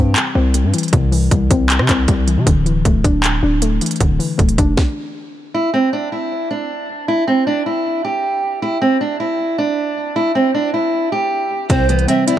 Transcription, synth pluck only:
0, 0, Header, 1, 2, 480
1, 0, Start_track
1, 0, Tempo, 384615
1, 1159, Time_signature, 4, 2, 24, 8
1, 15465, End_track
2, 0, Start_track
2, 0, Title_t, "Synth pluck"
2, 0, Program_c, 0, 84
2, 0, Note_on_c, 0, 48, 98
2, 0, Note_on_c, 0, 52, 79
2, 0, Note_on_c, 0, 55, 83
2, 0, Note_on_c, 0, 60, 94
2, 426, Note_off_c, 0, 60, 0
2, 438, Note_off_c, 0, 48, 0
2, 441, Note_on_c, 0, 60, 83
2, 668, Note_off_c, 0, 55, 0
2, 683, Note_off_c, 0, 52, 0
2, 683, Note_on_c, 0, 55, 85
2, 921, Note_on_c, 0, 52, 77
2, 1166, Note_on_c, 0, 48, 96
2, 1382, Note_off_c, 0, 52, 0
2, 1397, Note_on_c, 0, 52, 78
2, 1624, Note_off_c, 0, 55, 0
2, 1639, Note_on_c, 0, 55, 78
2, 1640, Note_off_c, 0, 60, 0
2, 1882, Note_on_c, 0, 60, 100
2, 2349, Note_off_c, 0, 60, 0
2, 2363, Note_off_c, 0, 48, 0
2, 2364, Note_on_c, 0, 60, 80
2, 2587, Note_off_c, 0, 55, 0
2, 2598, Note_off_c, 0, 52, 0
2, 2602, Note_on_c, 0, 55, 101
2, 2839, Note_on_c, 0, 52, 76
2, 3073, Note_on_c, 0, 50, 90
2, 3079, Note_off_c, 0, 52, 0
2, 3081, Note_off_c, 0, 55, 0
2, 3082, Note_off_c, 0, 60, 0
2, 3316, Note_on_c, 0, 52, 76
2, 3566, Note_on_c, 0, 57, 79
2, 3799, Note_on_c, 0, 62, 95
2, 4261, Note_off_c, 0, 62, 0
2, 4276, Note_off_c, 0, 50, 0
2, 4276, Note_on_c, 0, 62, 95
2, 4503, Note_off_c, 0, 57, 0
2, 4518, Note_off_c, 0, 52, 0
2, 4518, Note_on_c, 0, 57, 99
2, 4764, Note_on_c, 0, 52, 78
2, 4996, Note_on_c, 0, 50, 86
2, 5219, Note_off_c, 0, 52, 0
2, 5234, Note_on_c, 0, 52, 79
2, 5452, Note_off_c, 0, 57, 0
2, 5466, Note_on_c, 0, 57, 77
2, 5478, Note_off_c, 0, 62, 0
2, 5723, Note_on_c, 0, 62, 96
2, 6198, Note_off_c, 0, 50, 0
2, 6437, Note_off_c, 0, 52, 0
2, 6673, Note_off_c, 0, 57, 0
2, 6921, Note_off_c, 0, 62, 0
2, 14598, Note_on_c, 0, 48, 94
2, 14849, Note_on_c, 0, 52, 76
2, 15073, Note_on_c, 0, 55, 85
2, 15315, Note_on_c, 0, 60, 95
2, 15465, Note_off_c, 0, 48, 0
2, 15465, Note_off_c, 0, 52, 0
2, 15465, Note_off_c, 0, 55, 0
2, 15465, Note_off_c, 0, 60, 0
2, 15465, End_track
0, 0, End_of_file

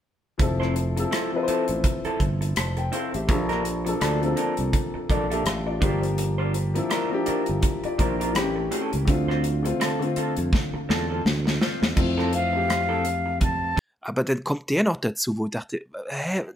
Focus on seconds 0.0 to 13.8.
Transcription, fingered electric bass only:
0, 0, Header, 1, 3, 480
1, 0, Start_track
1, 0, Key_signature, -1, "major"
1, 0, Tempo, 723676
1, 261, Time_signature, 4, 2, 24, 8
1, 9147, End_track
2, 0, Start_track
2, 0, Title_t, "Fingered electric bass"
2, 0, Program_c, 0, 33
2, 266, Note_on_c, 0, 29, 90
2, 689, Note_off_c, 0, 29, 0
2, 1122, Note_on_c, 0, 33, 71
2, 1210, Note_off_c, 0, 33, 0
2, 1463, Note_on_c, 0, 31, 84
2, 1675, Note_off_c, 0, 31, 0
2, 1704, Note_on_c, 0, 29, 71
2, 1915, Note_off_c, 0, 29, 0
2, 2087, Note_on_c, 0, 33, 73
2, 2181, Note_off_c, 0, 33, 0
2, 2181, Note_on_c, 0, 34, 99
2, 2606, Note_off_c, 0, 34, 0
2, 2663, Note_on_c, 0, 38, 80
2, 2874, Note_off_c, 0, 38, 0
2, 3042, Note_on_c, 0, 36, 73
2, 3130, Note_off_c, 0, 36, 0
2, 3383, Note_on_c, 0, 34, 85
2, 3594, Note_off_c, 0, 34, 0
2, 3622, Note_on_c, 0, 33, 81
2, 3834, Note_off_c, 0, 33, 0
2, 3861, Note_on_c, 0, 31, 84
2, 4498, Note_off_c, 0, 31, 0
2, 4970, Note_on_c, 0, 31, 73
2, 5054, Note_off_c, 0, 31, 0
2, 5301, Note_on_c, 0, 34, 84
2, 5546, Note_off_c, 0, 34, 0
2, 5546, Note_on_c, 0, 33, 80
2, 5756, Note_off_c, 0, 33, 0
2, 5926, Note_on_c, 0, 37, 75
2, 6012, Note_off_c, 0, 37, 0
2, 6023, Note_on_c, 0, 38, 90
2, 6446, Note_off_c, 0, 38, 0
2, 6883, Note_on_c, 0, 41, 73
2, 6970, Note_off_c, 0, 41, 0
2, 7225, Note_on_c, 0, 40, 80
2, 7435, Note_off_c, 0, 40, 0
2, 7464, Note_on_c, 0, 38, 74
2, 7674, Note_off_c, 0, 38, 0
2, 7841, Note_on_c, 0, 40, 74
2, 7929, Note_off_c, 0, 40, 0
2, 7941, Note_on_c, 0, 41, 95
2, 9113, Note_off_c, 0, 41, 0
2, 9147, End_track
3, 0, Start_track
3, 0, Title_t, "Muted fingered electric bass strokes"
3, 983, Note_on_c, 9, 29, 39
3, 1049, Note_off_c, 9, 29, 0
3, 1363, Note_on_c, 9, 29, 41
3, 1429, Note_off_c, 9, 29, 0
3, 3283, Note_on_c, 9, 29, 45
3, 3350, Note_off_c, 9, 29, 0
3, 4828, Note_on_c, 9, 29, 40
3, 4894, Note_off_c, 9, 29, 0
3, 5205, Note_on_c, 9, 29, 44
3, 5271, Note_off_c, 9, 29, 0
3, 6745, Note_on_c, 9, 29, 40
3, 6812, Note_off_c, 9, 29, 0
3, 7124, Note_on_c, 9, 29, 44
3, 7190, Note_off_c, 9, 29, 0
3, 9147, End_track
0, 0, End_of_file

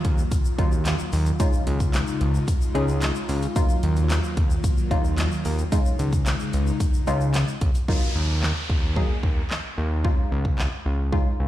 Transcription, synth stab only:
0, 0, Header, 1, 2, 480
1, 0, Start_track
1, 0, Key_signature, -6, "minor"
1, 0, Tempo, 540541
1, 1241, Time_signature, 4, 2, 24, 8
1, 10190, End_track
2, 0, Start_track
2, 0, Title_t, "Synth stab"
2, 0, Program_c, 0, 62
2, 519, Note_on_c, 0, 54, 89
2, 521, Note_on_c, 0, 58, 80
2, 522, Note_on_c, 0, 63, 80
2, 524, Note_on_c, 0, 65, 96
2, 1074, Note_off_c, 0, 54, 0
2, 1074, Note_off_c, 0, 58, 0
2, 1075, Note_off_c, 0, 63, 0
2, 1076, Note_off_c, 0, 65, 0
2, 1241, Note_on_c, 0, 56, 86
2, 1243, Note_on_c, 0, 61, 81
2, 1244, Note_on_c, 0, 63, 80
2, 1246, Note_on_c, 0, 65, 96
2, 1979, Note_off_c, 0, 56, 0
2, 1980, Note_off_c, 0, 61, 0
2, 1981, Note_off_c, 0, 63, 0
2, 1981, Note_off_c, 0, 65, 0
2, 2438, Note_on_c, 0, 56, 86
2, 2441, Note_on_c, 0, 61, 81
2, 2441, Note_on_c, 0, 63, 83
2, 2443, Note_on_c, 0, 68, 96
2, 2993, Note_off_c, 0, 56, 0
2, 2994, Note_off_c, 0, 61, 0
2, 2995, Note_off_c, 0, 63, 0
2, 2995, Note_off_c, 0, 68, 0
2, 3159, Note_on_c, 0, 54, 89
2, 3159, Note_on_c, 0, 58, 79
2, 3161, Note_on_c, 0, 63, 81
2, 3163, Note_on_c, 0, 65, 99
2, 3898, Note_off_c, 0, 54, 0
2, 3898, Note_off_c, 0, 58, 0
2, 3899, Note_off_c, 0, 63, 0
2, 3900, Note_off_c, 0, 65, 0
2, 4360, Note_on_c, 0, 54, 92
2, 4360, Note_on_c, 0, 58, 82
2, 4362, Note_on_c, 0, 63, 79
2, 4364, Note_on_c, 0, 65, 102
2, 4914, Note_off_c, 0, 54, 0
2, 4914, Note_off_c, 0, 58, 0
2, 4915, Note_off_c, 0, 63, 0
2, 4916, Note_off_c, 0, 65, 0
2, 5080, Note_on_c, 0, 56, 92
2, 5082, Note_on_c, 0, 61, 83
2, 5083, Note_on_c, 0, 63, 80
2, 5085, Note_on_c, 0, 65, 95
2, 5818, Note_off_c, 0, 56, 0
2, 5819, Note_off_c, 0, 61, 0
2, 5820, Note_off_c, 0, 63, 0
2, 5821, Note_off_c, 0, 65, 0
2, 6280, Note_on_c, 0, 56, 85
2, 6281, Note_on_c, 0, 61, 83
2, 6283, Note_on_c, 0, 63, 82
2, 6284, Note_on_c, 0, 65, 94
2, 6834, Note_off_c, 0, 56, 0
2, 6834, Note_off_c, 0, 61, 0
2, 6835, Note_off_c, 0, 63, 0
2, 6836, Note_off_c, 0, 65, 0
2, 7001, Note_on_c, 0, 54, 88
2, 7001, Note_on_c, 0, 58, 80
2, 7004, Note_on_c, 0, 63, 79
2, 7005, Note_on_c, 0, 65, 93
2, 7739, Note_off_c, 0, 54, 0
2, 7739, Note_off_c, 0, 58, 0
2, 7740, Note_off_c, 0, 63, 0
2, 7741, Note_off_c, 0, 65, 0
2, 7959, Note_on_c, 0, 54, 84
2, 7961, Note_on_c, 0, 58, 79
2, 7962, Note_on_c, 0, 63, 76
2, 7963, Note_on_c, 0, 68, 95
2, 8698, Note_off_c, 0, 54, 0
2, 8699, Note_off_c, 0, 58, 0
2, 8699, Note_off_c, 0, 63, 0
2, 8700, Note_off_c, 0, 68, 0
2, 8919, Note_on_c, 0, 56, 89
2, 8919, Note_on_c, 0, 61, 81
2, 8922, Note_on_c, 0, 63, 79
2, 8922, Note_on_c, 0, 65, 94
2, 9658, Note_off_c, 0, 56, 0
2, 9658, Note_off_c, 0, 61, 0
2, 9659, Note_off_c, 0, 63, 0
2, 9659, Note_off_c, 0, 65, 0
2, 9877, Note_on_c, 0, 56, 83
2, 9878, Note_on_c, 0, 61, 78
2, 9880, Note_on_c, 0, 63, 79
2, 9882, Note_on_c, 0, 65, 96
2, 10190, Note_off_c, 0, 56, 0
2, 10190, Note_off_c, 0, 61, 0
2, 10190, Note_off_c, 0, 63, 0
2, 10190, Note_off_c, 0, 65, 0
2, 10190, End_track
0, 0, End_of_file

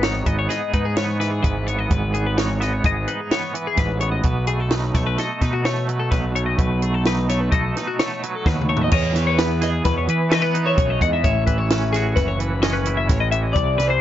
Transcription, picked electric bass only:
0, 0, Header, 1, 2, 480
1, 0, Start_track
1, 0, Key_signature, 4, "major"
1, 0, Tempo, 468750
1, 1944, Time_signature, 5, 2, 24, 8
1, 8181, Tempo, 464037
1, 14402, End_track
2, 0, Start_track
2, 0, Title_t, "Picked electric bass"
2, 0, Program_c, 0, 34
2, 0, Note_on_c, 0, 32, 98
2, 224, Note_off_c, 0, 32, 0
2, 265, Note_on_c, 0, 32, 85
2, 482, Note_off_c, 0, 32, 0
2, 756, Note_on_c, 0, 44, 82
2, 1429, Note_off_c, 0, 44, 0
2, 1474, Note_on_c, 0, 32, 78
2, 1908, Note_off_c, 0, 32, 0
2, 1947, Note_on_c, 0, 32, 99
2, 2864, Note_off_c, 0, 32, 0
2, 2908, Note_on_c, 0, 32, 90
2, 3124, Note_off_c, 0, 32, 0
2, 3870, Note_on_c, 0, 33, 79
2, 4306, Note_off_c, 0, 33, 0
2, 4340, Note_on_c, 0, 35, 98
2, 5021, Note_off_c, 0, 35, 0
2, 5064, Note_on_c, 0, 35, 92
2, 5282, Note_off_c, 0, 35, 0
2, 5547, Note_on_c, 0, 47, 89
2, 6224, Note_off_c, 0, 47, 0
2, 6264, Note_on_c, 0, 35, 76
2, 6702, Note_off_c, 0, 35, 0
2, 6741, Note_on_c, 0, 35, 101
2, 7659, Note_off_c, 0, 35, 0
2, 7700, Note_on_c, 0, 35, 86
2, 7918, Note_off_c, 0, 35, 0
2, 8665, Note_on_c, 0, 39, 82
2, 9104, Note_off_c, 0, 39, 0
2, 9144, Note_on_c, 0, 40, 96
2, 9363, Note_off_c, 0, 40, 0
2, 9371, Note_on_c, 0, 40, 82
2, 10058, Note_off_c, 0, 40, 0
2, 10112, Note_on_c, 0, 40, 82
2, 10328, Note_off_c, 0, 40, 0
2, 10341, Note_on_c, 0, 52, 88
2, 11022, Note_off_c, 0, 52, 0
2, 11064, Note_on_c, 0, 35, 91
2, 11283, Note_off_c, 0, 35, 0
2, 11310, Note_on_c, 0, 40, 98
2, 11526, Note_off_c, 0, 40, 0
2, 11548, Note_on_c, 0, 33, 94
2, 11765, Note_off_c, 0, 33, 0
2, 11784, Note_on_c, 0, 33, 76
2, 12462, Note_off_c, 0, 33, 0
2, 12503, Note_on_c, 0, 30, 80
2, 13460, Note_off_c, 0, 30, 0
2, 13460, Note_on_c, 0, 33, 85
2, 13898, Note_off_c, 0, 33, 0
2, 13940, Note_on_c, 0, 36, 102
2, 14158, Note_off_c, 0, 36, 0
2, 14180, Note_on_c, 0, 36, 80
2, 14402, Note_off_c, 0, 36, 0
2, 14402, End_track
0, 0, End_of_file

